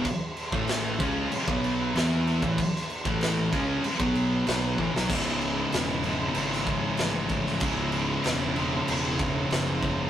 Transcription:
<<
  \new Staff \with { instrumentName = "Distorted electric guitar" } { \clef bass \time 4/4 \key cis \minor \tempo 4 = 95 r8. <a, e a>8. <cis gis cis'>8 r16 <b, fis b>8. <e b e'>8. <a, e>16 | r8. <a, e a>8. <cis gis cis'>8 r16 <b, fis b>8. <b, fis b>8 <a, e>16 <b, fis>16 | <cis, gis, cis>1 | <cis, gis, cis>1 | }
  \new Staff \with { instrumentName = "Distorted electric guitar" } { \clef bass \time 4/4 \key cis \minor r8. <a, e a>8. <cis gis cis'>8 r16 <b, fis b>8. <e b e'>8. <a, e>16 | r8. <a, e a>8. <cis gis cis'>8 r16 <b, fis b>8. <b, fis b>8 <a, e>16 <b, fis>16 | <cis, gis, cis gis e'>4. <cis, gis, cis gis e'>2~ <cis, gis, cis gis e'>8 | <cis, gis, cis gis e'>4. <cis, gis, cis gis e'>2~ <cis, gis, cis gis e'>8 | }
  \new Staff \with { instrumentName = "Distorted electric guitar" } { \clef bass \time 4/4 \key cis \minor r8. <a, e a>8. <cis gis cis'>8 r16 <b, fis b>8. <e b e'>8. <a, e>16 | r8. <a, e a>8. <cis gis cis'>8 r16 <b, fis b>8. <b, fis b>8 <a, e>16 <b, fis>16 | <cis, gis, cis>4. <cis, gis, cis>2~ <cis, gis, cis>8 | <cis, gis, cis>4. <cis, gis, cis>2~ <cis, gis, cis>8 | }
  \new Staff \with { instrumentName = "Fingered electric bass" } { \clef bass \time 4/4 \key cis \minor r8. a,,8. cis,8 r16 b,,8. e,8. a,,16 | r8. a,,8. cis,8 r16 b,,8. b,,8 a,,16 b,,16 | cis,,4 e,,4 gis,,4 a,,4 | cis,,4 e,,4 e,,4 fis,,4 | }
  \new DrumStaff \with { instrumentName = "Drums" } \drummode { \time 4/4 <cymc bd>8 cymc16 bd16 <cymc sn>8 <cymc bd>8 cymc16 bd16 cymc8 <cymc sn>8 cymc16 bd16 | <cymc bd>16 sn16 cymc16 bd16 <cymc sn>8 <cymc bd>8 cymc16 bd16 cymc8 <cymc sn>8 bd16 sn16 | <cymc bd>8 cymc8 <cymc sn>8 cymc8 cymc16 sn16 <cymc bd>8 <cymc sn>8 <cymc bd>16 sn16 | <cymc bd>8 cymc8 <cymc sn>8 cymc8 cymc8 <cymc bd>8 <cymc sn>8 <cymc bd>8 | }
>>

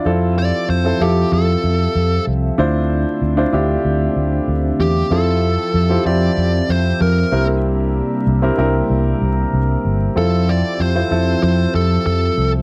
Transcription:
<<
  \new Staff \with { instrumentName = "Lead electric guitar" } { \time 4/4 \key f \major \tempo 4 = 95 r8 d''8 c''8 g'8 a'4. r8 | r2. r8 g'8 | a'4. d''4 c''8 bes'8. r16 | r1 |
a'8 d''8 c''4 c''8 a'8 a'8. r16 | }
  \new Staff \with { instrumentName = "Grand piano" } { \time 4/4 \key f \major <c' e' f' a'>4 r16 <c' e' f' a'>16 <c' e' f' a'>4. r4 | <d' e' f' c''>4 r16 <d' e' f' c''>16 <d' e' f' g'>4. r4 | <c' e' f' a'>4 r16 <c' e' f' g'>16 <c' e' f' g'>4. r8 <c' e' g' bes'>8~ | <c' e' g' bes'>4 r16 <c' e' g' bes'>16 <c' e' g' bes'>4. r4 |
<c' e' f' a'>4 r16 <c' e' f' c''>16 <c' e' f' a'>4. r4 | }
  \new Staff \with { instrumentName = "Analog synth pad" } { \time 4/4 \key f \major << { e''1~ | e''1 | e''2.~ e''8 bes8~ | bes1 |
r1 | } \\ { <f c' g' a'>1 | <d a d'>1 | <f g' a''>2.~ <f g' a''>8 <c g d'>8~ | <c g d'>1 |
<f c' g' a'>1 | } >> }
  \new Staff \with { instrumentName = "Fingered electric bass" } { \clef bass \time 4/4 \key f \major f,4 f,8 f,8 f,8 f,8 f,8 c,8 | d,4 d,8 d,8 d,8 d,8 d,8 e,8 | f,4 f,8 f,8 f,8 f,8 f,8 c,8~ | c,4 c,8 c,8 c,8 c,8 c,8 g,,8 |
f,4 f,8 f,8 f,8 f,8 f,8 c,8 | }
>>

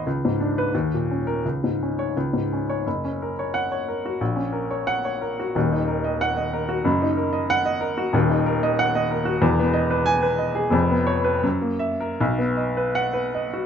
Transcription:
\new Staff \with { instrumentName = "Upright piano" } { \time 2/4 \key fis \major \tempo 4 = 89 << { r8. b'16 r8. ais'16 | r8. cis''16 r8. cis''16 | r4 fis''8 r8 | r4 fis''8 r8 |
r4 fis''8 r8 | r4 fis''8 r8 | \key b \major r4 fis''8 r8 | r4 gis''8 r8 |
r8 cis''8 r8 e''8 | r4 fis''8 r8 | } \\ { cis,16 gis,16 d'8 dis,16 ais,16 cis'8 | cis,16 gis,16 cis'8 cis,16 gis,16 cis'8 | fis,,16 cis'16 ais'16 cis''8 cis''16 ais'16 fis'16 | ais,,16 cis'16 ais'16 cis''8 cis''16 ais'16 fis'16 |
<dis,, dis,>16 dis'16 ais'16 dis''8 dis''16 ais'16 fis'16 | <fis,, fis,>16 dis'16 ais'16 dis''8 dis''16 ais'16 fis'16 | <dis,, dis,>16 dis'16 ais'16 dis''8 dis''16 ais'16 fis'16 | <e,, e,>16 b16 dis''16 b'8 b'16 dis''16 gis'16 |
<eis,, eis,>16 b8 b'16 fis,16 ais8 ais'16 | b,,16 b16 dis''16 b'8 b'16 dis''16 fis'16 | } >> }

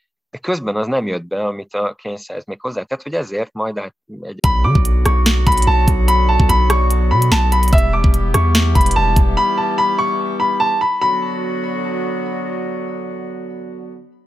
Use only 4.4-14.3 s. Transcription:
<<
  \new Staff \with { instrumentName = "Grand piano" } { \time 4/4 \key b \minor \tempo 4 = 146 b''8 d'''4 cis'''4 b''8 a''8 r8 | b''8 a''8 b''8 cis'''4 b''8 a''8 b''8 | e''8 d'''4 cis'''4 b''8 a''8 r8 | b''8 a''8 b''8 cis'''4 b''8 a''8 b''8 |
b''2. r4 | r1 | }
  \new Staff \with { instrumentName = "Woodwind section" } { \clef bass \time 4/4 \key b \minor << { <d fis fis'>1~ | <d fis fis'>1 | <e g g'>1~ | <e g g'>1 |
<d fis b fis'>1~ | <d fis b fis'>1 | } \\ { b1~ | b1~ | b1~ | b1 |
r1 | r1 | } >> }
  \new Staff \with { instrumentName = "808-style bass" } { \clef bass \time 4/4 \key b \minor b,,8 d16 b,,8. b,,4 b,,8 b,,8 b,,8~ | b,,8. b,,16 b,,4. b,8 b,,4 | e,,8. e,,8. e,4 e,,8 e,,8 e,,8 | r1 |
r1 | r1 | }
  \new DrumStaff \with { instrumentName = "Drums" } \drummode { \time 4/4 <hh bd>8. bd16 hh8 <hh ss>8 <hh sn>8 <hh bd>32 hh32 hh32 hh32 r8 <hh bd>8 | hh8. bd16 hh8 <hh ss>8 hh8. hh16 sn8 hh16 hh32 hh32 | <hh bd>32 hh8 r32 bd16 hh8 <hh ss>8 <hh sn>8 <hh bd>32 hh32 hh32 hh32 r8 <hh bd>8 | r4 r4 r4 r4 |
r4 r4 r4 r4 | r4 r4 r4 r4 | }
>>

